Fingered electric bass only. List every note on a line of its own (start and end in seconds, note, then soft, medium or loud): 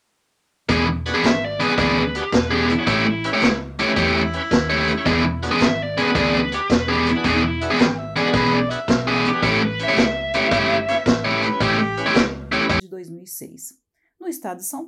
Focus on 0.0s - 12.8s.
0.69 1.10 E1 medium
1.23 1.65 G#1 medium
1.78 2.19 D2 medium
2.33 2.74 E1 medium
2.87 3.28 A1 medium
3.42 3.83 C#2 medium
3.96 4.38 E2 medium
4.51 4.93 D#2 medium
5.06 5.47 E1 medium
5.60 6.02 G#1 medium
6.15 6.56 D2 medium
6.70 7.11 E1 medium
7.24 7.65 E1 medium
7.79 8.20 G#1 medium
8.34 8.75 B1 medium
8.88 9.29 B1 medium
9.42 9.84 A1 medium
9.97 10.38 C#2 medium
10.52 10.93 G1 medium
11.06 11.47 A1 medium
11.60 12.02 A1 medium
12.15 12.56 C#2 medium
12.69 12.80 E2 medium